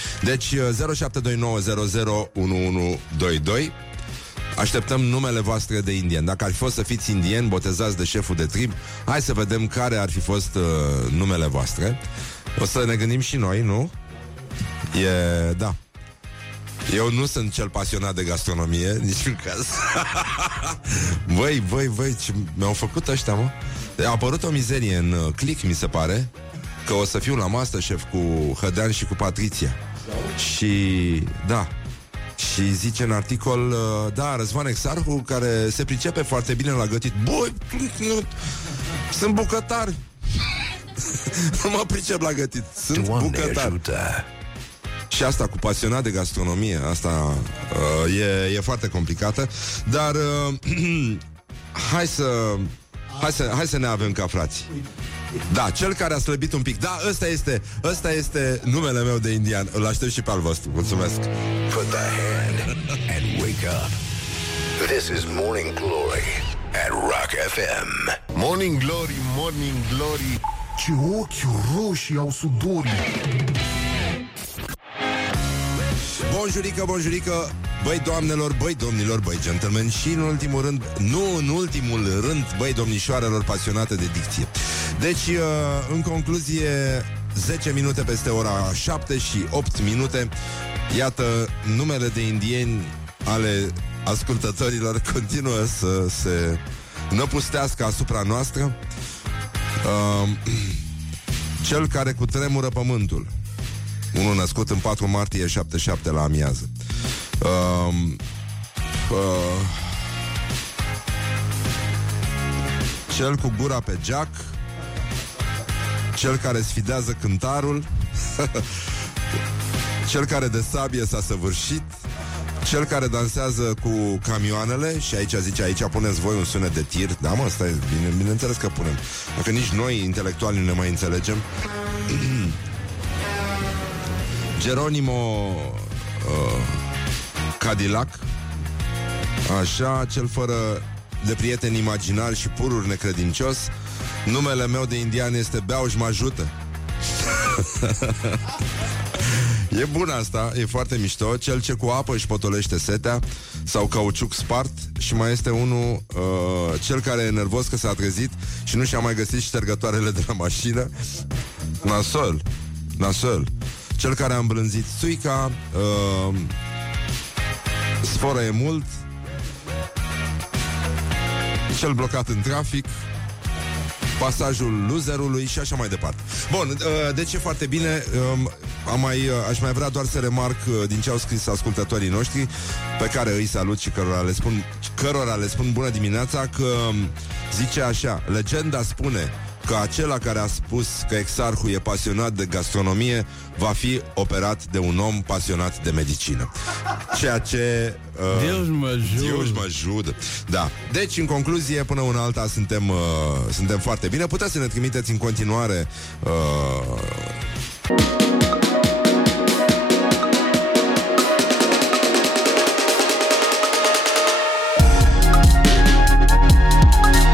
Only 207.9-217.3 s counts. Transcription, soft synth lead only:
207.99 208.24 D#5 medium
208.41 208.60 D#5 medium
208.74 208.82 D#5 medium
208.84 209.09 D#5 loud
209.27 209.45 D#5 medium
209.59 209.67 D#5 medium
209.69 209.94 D#5 medium
210.12 210.30 D#5 medium
210.44 210.52 D#5 medium
210.54 210.79 D#5 loud
210.97 211.15 D#5 loud
211.29 211.38 D#5 medium
211.40 211.64 D#5 loud
211.82 212.07 D#5 loud
212.24 212.49 D#5 loud
212.67 212.92 D#5 loud
213.09 213.29 D#5 loud
213.30 213.50 D#5 loud
213.52 213.71 D#5 loud
213.73 213.93 D#5 loud
213.95 214.14 D#5 loud
214.15 214.35 D#5 loud
214.37 214.57 D#5 loud
214.58 214.78 D#5 loud
214.79 215.04 F5 loud
215.22 215.41 F5 loud
215.55 215.73 F5 loud
215.86 216.30 G#5 loud
216.28 216.41 A#5 medium
216.50 216.94 A#5 loud
216.92 217.11 G#5 loud
217.25 217.34 A#5 medium

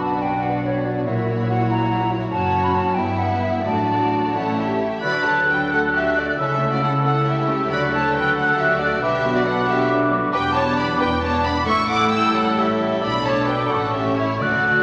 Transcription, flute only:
0.01 0.23 A5 soft
0.22 0.44 G5 soft
0.43 0.64 F#5 medium
0.65 0.87 C#5 soft
0.85 1.05 D5 soft
1.05 1.30 E5 medium
1.50 1.70 F#5 medium
1.70 2.10 A#5 medium
2.32 2.65 A5 medium
2.64 2.76 B5 medium
2.75 2.96 A5 medium
2.94 3.20 G5 medium
3.19 3.41 F#5 medium
3.42 3.48 E5 soft
3.66 4.78 A5 medium
5.02 6.33 F#6 soft
6.37 7.68 E6 soft
7.72 9.00 F#6 soft
9.02 11.63 D6 soft
11.69 12.71 E6 medium
13.02 13.73 D6 soft
13.71 14.43 C#6 soft
14.42 14.82 F#6 soft

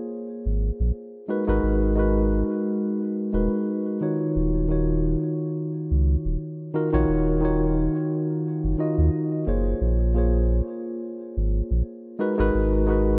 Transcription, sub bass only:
0.46 0.71 G#1 medium
0.80 0.92 A#1 loud
1.48 1.60 G#1 medium
1.63 2.43 G#1 loud
3.33 3.48 D#1 medium
4.36 5.16 D#1 loud
5.91 6.16 C#2 medium
6.25 6.37 D#1 loud
6.93 7.05 A#1 loud
7.09 7.89 D#1 loud
8.64 8.76 F#1 medium
8.98 9.10 D#2 loud
9.47 9.74 F#1 medium
9.81 10.61 A#1 loud
11.37 11.62 G#1 medium
11.71 11.82 A#1 loud
12.39 12.51 G#1 medium
12.54 13.18 G#1 loud

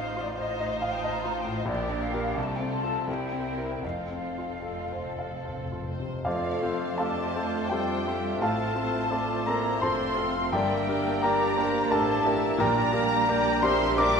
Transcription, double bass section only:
0.00 1.65 A1 medium
1.69 2.36 A#1 medium
2.37 3.07 C2 medium
3.08 3.82 C2 soft
3.83 6.04 F1 soft
6.25 8.37 F2 soft
8.41 9.79 A1 soft
9.82 10.52 F1 medium
10.52 11.92 G1 medium
11.92 12.59 A1 medium
12.60 14.19 A#1 medium

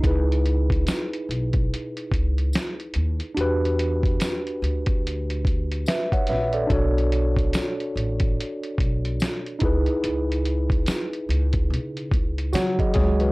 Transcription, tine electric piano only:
0.01 3.31 D#4 medium
0.01 3.32 E4 medium
0.05 3.33 G#4 medium
0.05 3.34 B4 medium
3.35 5.82 D4 medium
3.35 5.83 F#4 medium
3.39 5.84 G4 medium
3.39 5.85 B4 loud
5.88 6.12 B4 medium
5.88 6.12 E5 medium
6.13 6.28 C#5 medium
6.13 6.28 F#5 medium
6.29 6.54 B4 medium
6.29 6.53 E5 medium
6.54 6.70 A4 medium
6.54 6.94 D5 medium
6.67 9.56 D4 medium
6.67 9.57 F#4 medium
6.71 9.58 A4 medium
6.71 9.59 C#5 medium
9.59 12.48 D#4 medium
9.59 12.49 E4 medium
9.63 12.50 G#4 medium
9.63 12.51 B4 medium
12.53 12.93 F#3 medium
12.53 12.96 F#4 loud
12.53 12.78 C#5 medium
12.53 12.78 F#5 medium
12.80 12.93 G#4 medium
12.80 12.95 D#5 medium
12.94 13.32 G#3 medium
12.94 12.96 G#4 medium
12.94 13.20 G#4 medium
12.94 13.20 C#5 medium
13.21 13.32 F#4 medium
13.21 13.32 B4 medium

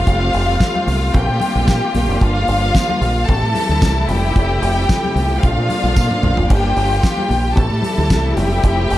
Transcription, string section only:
0.00 1.12 C3 medium
0.00 1.13 G3 medium
0.00 2.19 A3 medium
0.00 2.19 C4 medium
0.00 3.25 F4 medium
1.15 3.27 D3 medium
1.15 3.27 A#3 medium
2.22 3.28 F3 medium
2.22 4.07 G3 medium
3.28 6.47 C3 medium
3.28 4.08 E3 medium
3.28 6.47 A3 medium
3.28 5.41 E4 loud
4.09 7.53 F3 medium
4.09 5.42 G3 medium
5.43 7.55 A#3 medium
5.43 6.49 D4 medium
6.50 7.56 D3 medium
6.50 8.98 G3 medium
6.50 7.56 F4 medium
7.58 8.98 C3 medium
7.58 8.37 E3 medium
7.58 8.98 A3 medium
7.58 8.98 E4 loud
8.38 8.98 F3 medium

